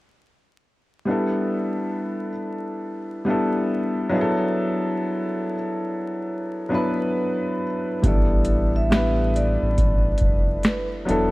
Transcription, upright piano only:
1.05 G3 B3 D4
1.10 E4 A4
3.25 G3 B3 D4
3.29 E4 A4
4.09 F#3 B3 D4
4.13 E4 G#4
4.21 A4
6.69 F#3 B3 D4
6.73 E4 B4
8.02 G3 B3 D4
8.06 E4 A4
8.90 G3 B3 D4 E4
8.95 B4
11.05 F#3 B3 D4
11.09 E4 A4

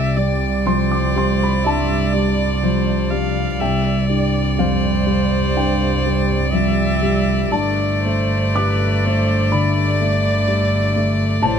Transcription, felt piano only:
Already playing: C2 G5
0.17 G3
0.66 F3 C6
0.91 D6
1.16 G3 C6
1.43 B5
1.65 G2 A5
2.14 G3
2.63 F3
3.12 G3
3.61 C2 G5
4.09 G2
4.59 F2 F5
5.07 G3
5.56 G2 G5
6.06 G3
6.53 F3
7.03 G3
7.52 G2 A5
8.06 A3
8.55 G3 D6
9.07 A3
9.52 D3 B5
10.01 A3
10.48 G3
10.96 A3
11.42 A2 A5

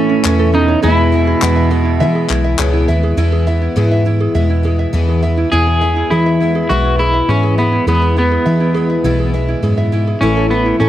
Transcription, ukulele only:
Already playing: A4 C#5
0.09 C#4
0.24 C#5
0.39 A4
0.54 C#4
0.68 C#5
0.83 G#4
0.97 E4
1.27 G#4
1.41 E4
1.56 E5
1.71 G#4
1.85 E4
2.00 E5
2.15 G#4
2.29 E4
2.44 E5
2.59 G#4
2.73 E4
2.88 E5
3.03 G#4
3.18 E4
3.32 G#4
3.47 E5
3.62 E4
3.76 G#4
3.91 E5
4.06 E4
4.20 G#4
4.35 E5
4.50 E4
4.65 G#4
4.79 E5
5.08 G#4
5.23 E5
5.38 E4
5.52 E4
5.67 G#4
5.81 E5
5.96 E4
6.11 G#4
6.26 E5
6.40 E4
6.55 G#4
6.70 E5
6.84 E4
6.99 G#4
7.14 E5
7.43 G#4
7.58 E5
7.72 E4
7.87 G#4
8.02 E5
8.17 E4
8.31 G#4
8.46 E5
8.60 E4
8.74 G#4
8.90 E5
9.04 E4
9.19 G#4
9.34 E5
9.48 E4
9.63 G#4
9.78 E5
9.92 E4
10.07 G#4
10.22 E4
10.36 A4
10.51 E5
10.66 E4
10.80 A4

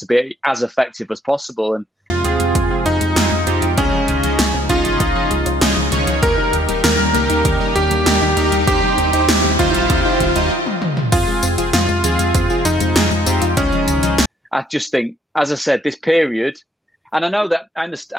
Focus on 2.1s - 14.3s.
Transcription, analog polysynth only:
2.24 C4 F4 G#4
2.70 C4 F4 G#4
3.16 C4 F4 G#4
3.47 C4 F4 G4
3.77 C#4 D#4 F4 G#4 D#5
4.23 C#4 D#4 F4 G#4 D#5
4.69 C#4 D#4 F4 G#4 D#5
5.15 C#4 D#4 F4 G#4 D#5
5.61 C#4 D#4 F4 G#4 D#5
5.92 C#4 D#4 F4 G#4 C#5
6.23 D#4 G4 A#4
6.68 D#4 G4 A#4
7.14 D#4 G4 A#4
7.60 D#4 G4 A#4
8.06 D#4 G4 A#4
8.37 D#4 G4 A#4
8.67 D#4 G4 C5
9.13 D#4 G4 C5
9.59 D#4 G4 C5
10.05 D#4 G4 C5
10.36 D#4 G4 D#5
11.12 C4 F4 G#4
11.58 C4 F4 G#4
12.04 C4 F4 G#4
12.50 C4 F4 G#4
12.96 C4 F4 G#4
13.26 C4 F4 G4
13.57 C#4 D#4 F4 G#4 D#5
14.03 C#4 D#4 F4 G#4 D#5

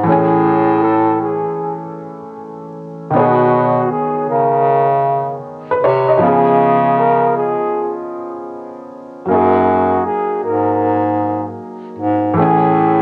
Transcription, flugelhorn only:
0.06 G#4
0.83 A4
1.21 G#4
3.14 F#4
3.92 G#4
4.30 A#4
6.22 G#4
6.99 A#4
7.37 G#4
9.29 F#4
10.06 G#4
10.44 A#4
12.37 G#4

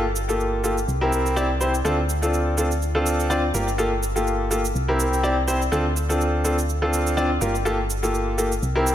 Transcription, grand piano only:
0.29 A#3 F4 G4 A4
0.64 A#3 F4 G4 A4
1.01 C4 E4 G4 A#4
1.36 C4 E4 G4 D5
1.61 C4 E4 G4 C5
1.85 C4 D4 F4 A4
2.22 C4 D4 F4 A4
2.57 C4 D4 F4 A4
2.95 C4 D4 F4 A4
3.30 C4 D4 F4 D5
3.54 A#3 F4 G4 A#4
3.78 A#3 F4 G4 A4
4.16 A#3 F4 G4 A4
4.51 A#3 F4 G4 A4
4.88 C4 E4 G4 A#4
5.23 C4 E4 G4 D5
5.48 C4 E4 G4 C5
5.72 C4 D4 F4 A4
6.09 C4 D4 F4 A4
6.44 C4 D4 F4 A4
6.82 C4 D4 F4 A4
7.17 C4 D4 F4 D5
7.41 A#3 F4 G4 A#4
7.65 A#3 F4 G4 A4
8.03 A#3 F4 G4 A4
8.38 A#3 F4 G4 A4
8.75 C4 E4 G4 A#4

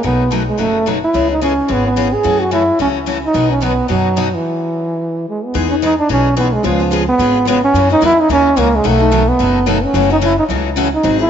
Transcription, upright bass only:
0.04 B1
0.59 F#1
1.14 C#2
1.69 G#1
2.25 F#2
2.79 C#2
3.34 B1
3.89 F#2
5.55 E2
6.09 B1
6.64 C#2
7.19 G#1
7.74 F#2
8.02 E2
8.29 D#2
8.57 C#2
8.85 B1
9.39 F#1
9.94 F#1
10.49 C#2
11.03 G#1

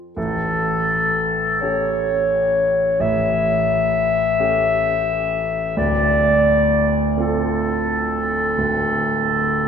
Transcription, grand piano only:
Already playing: F2 A3 C4 F4
0.17 A1 A2
1.62 A3 C#4 G4
3.00 A1 A2
4.40 A3 C#4 G4
5.77 D1 D2
7.17 A3 C4 F4
8.58 D1 D2

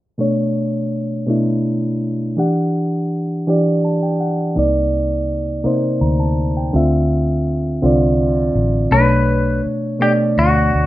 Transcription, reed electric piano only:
0.18 B2 A3 D4 C#5
1.27 B2 A3 D4 E4
2.37 E3 D4 G4 F#5
3.47 E3 D4 G4 D5
3.85 A5
4.03 G5
4.20 F#5
4.55 C3 A#3 D#4 D5
5.63 C3 A#3 D#4 C5
6.01 A#5
6.20 A5
6.57 G5
6.73 D3 C4 F4 E5
7.82 D3 C4 F4 D5
8.91 B2 A3 C#4 C#5
8.99 D4
9.99 B2 A3 D4 D5

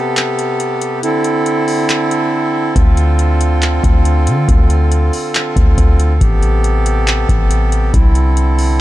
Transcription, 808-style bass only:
2.76 D2
3.84 D2
4.27 D3
4.49 D2
5.56 D2
5.78 D2
6.21 A1
7.29 A1
7.94 C2

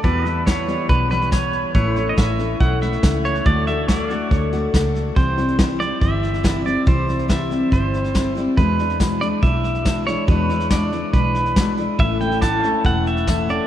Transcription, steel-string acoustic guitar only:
0.03 E2 B2 E3 G3 B3 E4
0.25 E3 G3 B3 E4
0.47 E3 G3 B3 E4
0.67 E3 G3 B3 E4
1.10 E3 G3 B3 E4
1.31 E3 G3 B3 E4
1.74 A2 E3 A3 C#4 E4
1.96 A3 C#4 E4
2.16 E3 A3 C#4 E4
2.39 A3 C#4 E4
2.81 A3 C#4 E4
3.02 E3 A3 C#4 E4
3.45 D3 A3 D4 F#4
3.67 A3 D4 F#4
3.88 D3 A3 D4 F#4
4.10 A3 D4 F#4
4.53 A3 D4 F#4
4.75 A3 D4 F#4
5.16 C3 E3 G3 C4 E4
5.37 G3 C4 E4
5.58 C3 E3 G3 C4 E4
5.80 G3 C4 E4
6.01 E3 G3 C4 E4
6.43 C3 E3 G3 C4 E4
6.64 G3 C4 E4
6.86 C3 E3 G3 C4 E4
7.07 G3 C4 E4
7.28 C3 E3 G3 C4 E4
7.50 G3 C4 E4
7.71 E3 G3 C4 E4
8.14 C3 E3 G3 C4 E4
8.35 G3 C4 E4
8.57 E2 B2 E3 G#3 D4 E4
8.79 E3 G#3 D4 E4
8.99 E2 B2 E3 G#3 D4 E4
9.21 E3 G#3 D4 E4
9.42 E3 G#3 D4 E4
9.85 E2 B2 E3 G#3 D4 E4
10.07 E3 G#3 D4 E4
10.27 E2 B2 E3 G#3 D4 E4
10.49 E3 G#3 D4 E4
10.71 E2 B2 E3 G#3 D4 E4
10.92 E3 G#3 D4 E4
11.14 E3 G#3 D4 E4
11.56 E2 B2 E3 G#3 D4 E4
11.77 E3 G#3 D4 E4
11.99 A2 E3 A3 C#4 E4
12.20 A3 C#4 E4
12.41 A2 E3 A3 C#4 E4
12.63 A3 C#4 E4
12.84 E3 A3 C#4 E4
13.27 A2 E3 A3 C#4 E4
13.48 A3 C#4 E4

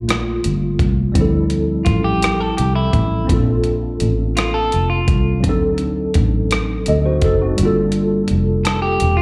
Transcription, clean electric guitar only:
1.85 F4
2.04 G4
2.40 A4
2.57 G4
2.75 E4
4.37 F4
4.54 A4
4.90 F4
8.65 A4
8.82 G4
9.17 F4

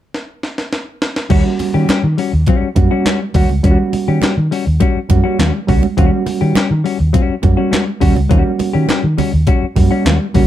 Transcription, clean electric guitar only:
1.30 G3 C#4 F#4
1.45 muted clean electric guitar stroke
1.60 muted clean electric guitar stroke
1.74 G3 C#4 G4
1.88 G3 C#4 G4
2.04 muted clean electric guitar stroke
2.18 G3 C#4 F#4
2.33 muted clean electric guitar stroke
2.48 G3 C#4 F#4
2.77 muted clean electric guitar stroke
2.91 G3 C#4 F#4
3.06 G3 C#4 F#4
3.21 muted clean electric guitar stroke
3.35 G3 C#4 F#4
3.51 muted clean electric guitar stroke
3.64 G3 C#4 F#4
3.79 muted clean electric guitar stroke
3.93 muted clean electric guitar stroke
4.08 G3 C#4 G4
4.22 G3 C#4 G4
4.36 muted clean electric guitar stroke
4.51 G3 C#4 F#4
4.66 muted clean electric guitar stroke
4.80 G3 C#4 F#4
5.10 muted clean electric guitar stroke
5.24 G3 C#4 F#4
5.39 G3 C#4 F#4
5.54 muted clean electric guitar stroke
5.68 G3 C#4 F#4
5.83 muted clean electric guitar stroke
5.97 G3 C#4 F#4
6.12 muted clean electric guitar stroke
6.26 muted clean electric guitar stroke
6.41 G3 C#4 G4
6.55 G3 C#4 G4
6.70 muted clean electric guitar stroke
6.84 G3 C#4 F#4
6.99 muted clean electric guitar stroke
7.13 G3 C#4 F#4
7.42 muted clean electric guitar stroke
7.57 G3 C#4 F#4
7.71 G3 C#4 F#4
7.86 muted clean electric guitar stroke
8.00 G3 C#4 F#4
8.16 muted clean electric guitar stroke
8.29 G3 C#4 F#4
8.44 muted clean electric guitar stroke
8.59 muted clean electric guitar stroke
8.73 G3 C#4 G4
8.88 G3 C#4 G4
9.03 muted clean electric guitar stroke
9.18 G3 C#4 F#4
9.47 G3 C#4 F#4
9.76 muted clean electric guitar stroke
9.91 G3 C#4 F#4
10.05 G3 C#4 F#4
10.20 muted clean electric guitar stroke
10.34 G3 C#4 F#4

